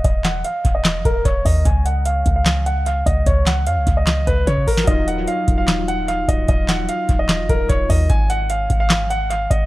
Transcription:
<<
  \new Staff \with { instrumentName = "Grand piano" } { \time 4/4 \key ees \minor \tempo 4 = 149 ees''8 ges''8 f''8. ees''8. bes'8 des''8 ees''8 | aes''8 ges''8 f''8. f''8. ges''8 f''8 ees''8 | des''8 ges''8 f''8. ees''8. ces''8 des''8 bes'8 | ees''8 ges''8 f''8. f''8. ges''8 f''8 ees''8 |
ees''8 ges''8 f''8. ees''8. bes'8 des''8 ees''8 | aes''8 ges''8 f''8. f''8. ges''8 f''8 ees''8 | }
  \new Staff \with { instrumentName = "Synth keys" } { \time 4/4 \key ees \minor r1 | r1 | r1 | <ges ees' f'>1 |
r1 | r1 | }
  \new Staff \with { instrumentName = "808-style bass" } { \clef bass \time 4/4 \key ees \minor ees,,4 r8 ees,,8. f,,16 ees,,8 ees,,8 ees,8 | des,4. des,2 des,8 | des,4 f,16 des,16 des,4 des,8 des8 r8 | ees,,4 r8 ees,,2 des,,8 |
ees,,4 r8 ees,,8. f,,16 ees,,8 ees,,8 ees,8 | aes,,4. aes,,2 aes,,8 | }
  \new DrumStaff \with { instrumentName = "Drums" } \drummode { \time 4/4 <hh bd>8 <hc hh sn>8 hh8 <hh bd>8 <hc hh sn>8 <hh bd>8 <hh bd>8 <hho bd>8 | <hh bd>8 hh8 hh8 <hh bd>8 <hc hh sn>8 hh8 hh8 <hh bd>8 | <hh bd>8 <hc hh sn>8 hh8 <hh bd>8 <hc hh sn>8 <hh bd>8 <hh bd>16 bd16 <hho bd>16 sn16 | <hh bd>8 hh8 hh8 <hh bd>8 <hc hh sn>8 hh8 hh8 <hh bd>8 |
<hh bd>8 <hc hh sn>8 hh8 <hh bd>8 <hc hh sn>8 <hh bd>8 <hh bd>8 <hho bd>8 | <hh bd>8 hh8 hh8 <hh bd>8 <hc hh sn>8 hh8 hh8 <hh bd>8 | }
>>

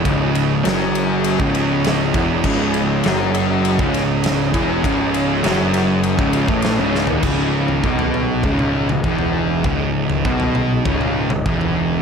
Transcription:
<<
  \new Staff \with { instrumentName = "Tonewheel organ" } { \time 4/4 \key cis \minor \tempo 4 = 100 <cis' gis' dis''>1~ | <cis' gis' dis''>1~ | <cis' gis' dis''>1 | <cis gis dis'>1~ |
<cis gis dis'>1 | }
  \new Staff \with { instrumentName = "Distorted electric guitar" } { \clef bass \time 4/4 \key cis \minor <cis, cis>4 <fis, fis>4~ <fis, fis>16 <cis, cis>4~ <cis, cis>16 <e, e>8 | <cis, cis>4 <fis, fis>4~ <fis, fis>16 <cis, cis>4~ <cis, cis>16 <e, e>8 | <cis, cis>4 <fis, fis>4~ <fis, fis>16 <cis, cis>8 <a, a>8 <cis, cis>8 <dis, dis>16 | <cis, cis>4 <b, b>4 <cis, cis>8. cis,16 <e, e>4 |
<cis, cis>4 <b, b>4 <cis, cis>8. cis,16 <e, e>4 | }
  \new Staff \with { instrumentName = "Distorted electric guitar" } { \clef bass \time 4/4 \key cis \minor <cis, cis>4 <fis, fis>4~ <fis, fis>16 <cis, cis>4~ <cis, cis>16 <e, e>8 | <cis, cis>4 <fis, fis>4~ <fis, fis>16 <cis, cis>4~ <cis, cis>16 <e, e>8 | <cis, cis>4 <fis, fis>4~ <fis, fis>16 <cis, cis>8 <a, a>8 <cis, cis>8 <dis, dis>16 | <cis, cis>4 <b, b>4 <cis, cis>8. cis,16 <e, e>4 |
<cis, cis>4 <b, b>4 <cis, cis>8. cis,16 <e, e>4 | }
  \new Staff \with { instrumentName = "Picked electric bass" } { \clef bass \time 4/4 \key cis \minor cis,,4 fis,,4~ fis,,16 cis,,4~ cis,,16 e,,8 | cis,,4 fis,,4~ fis,,16 cis,,4~ cis,,16 e,,8 | cis,,4 fis,,4~ fis,,16 cis,,8 a,,8 cis,,8 dis,,16 | cis,,4 b,,4 cis,,8. cis,,16 e,,4 |
cis,,4 b,,4 cis,,8. cis,,16 e,,4 | }
  \new DrumStaff \with { instrumentName = "Drums" } \drummode { \time 4/4 <bd cymr>8 cymr8 <cymr sn>8 cymr8 cymr16 bd16 cymr8 <cymr sn>8 <bd cymr>8 | <cymc bd>8 cymr8 <cymr sn>8 cymr8 cymr16 bd16 <cymr sn>8 <cymr sn>8 <bd cymr>8 | <bd cymr>8 cymr8 <cymr sn>8 <cymr sn>8 cymr16 bd16 cymr16 bd16 <cymr sn>8 sn16 tomfh16 | <cymc bd tomfh>8. tomfh16 bd16 tomfh16 toml8 <bd tomfh>16 toml8 <tomfh toml>16 bd16 tomfh8. |
<bd tomfh>8. tomfh16 bd16 tomfh16 toml8 <bd tomfh>16 toml8 <tomfh toml>16 bd16 tomfh8. | }
>>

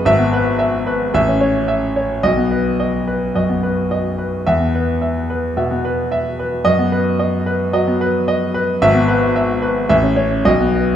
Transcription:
<<
  \new Staff \with { instrumentName = "Grand piano" } { \time 4/4 \key e \major \tempo 4 = 110 << { e''4 r4 e''4 r4 | dis''4 r2. | e''4 r2. | dis''4 r2. |
e''4 r4 e''4 dis''4 | } \\ { r8 b'8 e''8 b'8 r8 cis''8 e''8 cis''8 | r8 b'8 dis''8 b'8 dis''8 b'8 dis''8 b'8 | r8 b'8 e''8 b'8 e''8 b'8 e''8 b'8 | r8 b'8 dis''8 b'8 dis''8 b'8 dis''8 b'8 |
r8 b'8 e''8 b'8 r8 cis''8 r8 b'8 | } >> }
  \new Staff \with { instrumentName = "Grand piano" } { \clef bass \time 4/4 \key e \major gis,,16 b8 r4 r16 a,,16 cis'8 r4 r16 | b,,16 b8 r4 r16 fis,16 b8 r4 r16 | e,16 b8 r4 r16 b,16 b8 r4 r16 | fis,16 b8 r4 r16 fis16 b8 r4 r16 |
gis,,16 b8 r4 r16 a,,16 cis'8 r16 b,,16 b8 r16 | }
>>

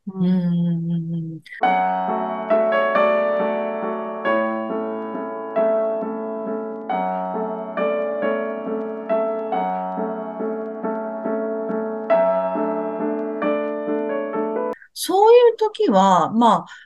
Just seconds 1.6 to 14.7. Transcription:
\new Staff \with { instrumentName = "Grand piano" } { \time 6/8 \key fis \minor \tempo 4. = 46 << { fis''4 e''16 cis''16 d''4. | cis''4. e''4. | fis''4 d''8 cis''4 e''8 | fis''4. r4. |
e''4. d''8. cis''16 a'16 b'16 | } \\ { fis,8 <a fis' a'>8 <a fis' a'>8 <a fis' a'>8 <a fis' a'>8 <a fis' a'>8 | a,8 <a cis' a'>8 <a cis' a'>8 <a cis' a'>8 <a cis' a'>8 <a cis' a'>8 | fis,8 <a cis' a'>8 <a cis' a'>8 <a cis' a'>8 <a cis' a'>8 <a cis' a'>8 | fis,8 <a cis' a'>8 <a cis' a'>8 <a cis' a'>8 <a cis' a'>8 <a cis' a'>8 |
fis,8 <a d' a'>8 <a d' a'>8 <a d' a'>8 <a d' a'>8 <a d'>8 | } >> }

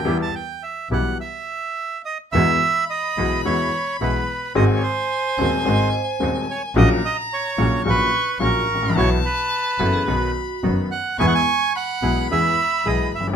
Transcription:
<<
  \new Staff \with { instrumentName = "Violin" } { \time 4/4 \key e \minor \tempo 4 = 108 r1 | \key e \major b''1 | gis''1 | ais''2 cis'''4 cis'''4 |
a''2 b''4. r8 | cis'''4 b''2. | }
  \new Staff \with { instrumentName = "Bandoneon" } { \time 4/4 \key e \minor g''16 a''16 g''8 e''8 fis''8 e''4. dis''8 | \key e \major e''4 dis''4 cis''4 b'4 | dis''16. cis''32 bis'2 r4 cis''8 | dis''8 dis''8 cis''4 b'4 ais'4 |
cis''8 b'2 r4 fis''8 | gis''32 fis''32 gis''8. fis''4 e''4 dis''8 e''8 | }
  \new Staff \with { instrumentName = "Vibraphone" } { \time 4/4 \key e \minor r1 | \key e \major r1 | r4. bis'8 dis''8 bis'8. r8. | r1 |
r4. a'16 gis'16 fis'4~ fis'16 r8. | r1 | }
  \new Staff \with { instrumentName = "Bandoneon" } { \time 4/4 \key e \minor <b e' g'>8 r4 <b e' g'>8 r2 | \key e \major <gis e' fis'>8 r4 <gis e' fis'>8 <gis e' fis'>8 r8 <gis e' fis'>8 r8 | <gis bis fis'>8 r4 <gis bis fis'>8 <gis bis fis'>8 r8 <gis bis fis'>8 r8 | <ais cis' fis'>8 r4 <ais cis' fis'>8 <ais cis' fis'>8 r8 <ais cis' fis'>8 r8 |
<b e' fis'>8 r4 <b e' fis'>8 <b dis' fis'>8 r8 <b dis' fis'>8 r8 | <b e' gis'>8 r4 <b e' gis'>8 <b e' gis'>8 r8 <b e' gis'>8 r8 | }
  \new Staff \with { instrumentName = "Upright piano" } { \clef bass \time 4/4 \key e \minor <e, e g b g'>8 r4 <b,, b, e g b g'>8 r2 | \key e \major <e, e gis b fis'>8 r4 <b,, b, e gis b fis'>8 <e, e gis b fis'>8 r8 <b,, b, e gis b fis'>8 r8 | <gis,, gis, dis gis bis fis'>8 r4 <dis,, dis, dis gis bis fis'>8 <gis,, gis, dis gis bis fis'>8 r8 <dis,, dis, dis gis bis fis'>8 r8 | <ais,, ais, cis fis ais fis'>8 r4 <ais,, ais, cis fis ais fis'>8 <ais,, ais, cis fis ais fis'>8 r8 <ais,, ais, cis fis ais fis'>8 r32 gis,,32 a,,32 ais,,32 |
<b,, b, e fis b fis'>8 r4 <fis,, fis, e fis b fis'>8 <b,, b, dis fis b fis'>8 r8 <fis,, fis, dis fis b fis'>8 r8 | <e, e gis b gis'>8 r4 <b,, b, e gis b gis'>8 <e, e gis b gis'>8 r8 <b,, b, e gis b gis'>8 r32 fis,,32 g,,32 r32 | }
  \new Staff \with { instrumentName = "Double bass" } { \clef bass \time 4/4 \key e \minor e,8 r4 b,,8 r2 | \key e \major e,8 r4 b,,8 e,8 r8 b,,8 r8 | gis,,8 r4 dis,8 gis,,8 r8 dis,8 r8 | ais,,8 r4 ais,,8 ais,,8 r8 ais,,8 a,,8 |
b,,8 r4 fis,,8 b,,8 r8 fis,,8 r8 | e,8 r4 b,,8 e,8 r8 b,,8 g,,8 | }
>>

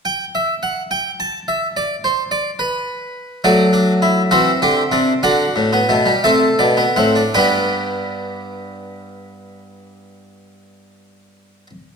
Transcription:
<<
  \new Staff \with { instrumentName = "Harpsichord" } { \time 6/8 \key g \major \tempo 4. = 63 << { g''8 e''8 fis''8 g''8 a''8 e''8 | d''8 c''8 d''8 b'4. | d''4. e''4. | fis''4. e''8 d''8 fis''8 |
<g b g''>2.~ | <g b g''>2. | } \\ { r2. | r2. | fis'8 d'8 e'8 fis'8 g'8 d'8 | fis'4. a'4. |
b'2.~ | b'2. | } >> }
  \new Staff \with { instrumentName = "Harpsichord" } { \clef bass \time 6/8 \key g \major << { r2. | r2. | a4. c'4. | d'8. b16 a16 g16 a8. b16 c'16 d'16 |
d'2.~ | d'2. | } \\ { r2. | r2. | fis4. e8 d8 c8 | d8 a,8 b,8 c8 b,8 a,8 |
g,2.~ | g,2. | } >> }
>>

